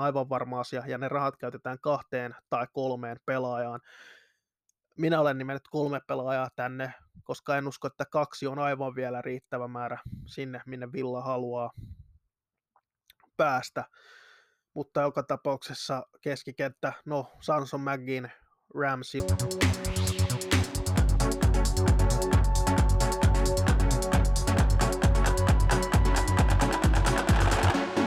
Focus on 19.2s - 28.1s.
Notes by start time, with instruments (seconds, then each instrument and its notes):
Already playing: synth drone F#3 C#4, ambient pad F#4 C#5 A5, noise sweep
19.28 acid bass F#2, closed hi-hat
19.39 acid bass B2, closed hi-hat
19.51 closed hi-hat
19.62 acid bass F#2, snare, closed hi-hat
19.74 closed hi-hat
19.85 acid bass F#1, closed hi-hat
19.96 acid bass F#2, closed hi-hat
20.07 acid bass F#2, closed hi-hat
20.19 acid bass F#2, closed hi-hat
20.30 acid bass B2, closed hi-hat
20.41 closed hi-hat
20.52 acid bass F#2, snare, closed hi-hat
20.64 closed hi-hat
20.75 acid bass F#1, closed hi-hat
20.86 acid bass F#2, closed hi-hat
20.97 ambient pad F#4, kick, clap, closed hi-hat, riser
21.09 acid bass F#2, closed hi-hat
21.17 acid bass B2, supersaw synth F#3 A3 C#4, ambient pad A5, open hi-hat
21.27 ambient pad C#5
21.32 closed hi-hat
21.43 acid bass F#2, kick, clap, closed hi-hat
21.54 supersaw synth F#3 A3 C#4, open hi-hat
21.65 acid bass F#1, open hi-hat
21.77 acid bass F#2, closed hi-hat
21.88 kick, clap, closed hi-hat
21.99 acid bass F#2, supersaw synth F#3 A3 C#4, closed hi-hat
22.10 acid bass B2, open hi-hat
22.22 closed hi-hat
22.33 acid bass F#2, supersaw synth F#3 A3 C#4, kick, clap, closed hi-hat
22.44 closed hi-hat
22.55 acid bass F#1, open hi-hat
22.67 acid bass F#2, supersaw synth F#3 A3 C#4, closed hi-hat
22.78 acid bass F#2, kick, clap, closed hi-hat
22.89 acid bass F#2, closed hi-hat
23.00 acid bass B2, supersaw synth F#3 A3 C#4, open hi-hat
23.12 closed hi-hat
23.23 acid bass F#2, kick, clap, closed hi-hat
23.34 supersaw synth F#3 A3 C#4, open hi-hat
23.46 acid bass F#1, open hi-hat
23.57 acid bass F#2, closed hi-hat
23.68 kick, clap, closed hi-hat
23.80 acid bass F#2, supersaw synth F#3 A3 C#4, closed hi-hat
23.91 acid bass B2, open hi-hat
24.02 closed hi-hat
24.13 acid bass F#2, supersaw synth F#3 A3 C#4, kick, clap, closed hi-hat
24.25 closed hi-hat
24.36 acid bass F#1, open hi-hat
24.47 acid bass F#2, supersaw synth F#3 A3 C#4, closed hi-hat
24.58 acid bass F#2, kick, clap, closed hi-hat
24.70 acid bass F#2, closed hi-hat
24.75 ambient pad B5
24.81 acid bass B2, supersaw synth F#3 A3 C#4, clap, open hi-hat
24.92 closed hi-hat
25.03 acid bass F#2, kick, clap, closed hi-hat
25.15 supersaw synth F#3 A3 C#4, open hi-hat
25.26 acid bass F#1, clap, open hi-hat
25.37 acid bass F#2, closed hi-hat
25.49 kick, clap, closed hi-hat
25.60 acid bass F#2, closed hi-hat
25.71 acid bass B2, supersaw synth F#3 A3 C#4, clap, open hi-hat
25.83 closed hi-hat
25.94 acid bass F#2, kick, clap, closed hi-hat
26.05 supersaw synth F#3 A3 C#4, closed hi-hat
26.16 acid bass F#1, clap, open hi-hat
26.28 acid bass F#2, closed hi-hat
26.39 kick, clap, closed hi-hat
26.50 acid bass F#2, clap, closed hi-hat
26.61 acid bass B2, supersaw synth F#3 A3 C#4, clap, open hi-hat
26.73 clap, closed hi-hat
26.84 acid bass F#2, kick, clap, closed hi-hat
26.95 acid bass F#2, clap, open hi-hat
27.06 acid bass B2, supersaw synth F#3 A3 C#4, clap, open hi-hat
27.18 clap, closed hi-hat
27.29 acid bass F#2, supersaw synth F#3 A3 C#4, kick, clap, closed hi-hat
27.35 clap
27.40 acid bass F#2, clap, open hi-hat
27.46 clap
27.51 acid bass F#2, supersaw synth F#3 A3 C#4, clap, open hi-hat
27.57 clap
27.63 acid bass F#2, clap, closed hi-hat
27.68 clap
27.74 supersaw synth F#3 A3 C#4
27.97 supersaw synth F#3 A3 C#4, high tom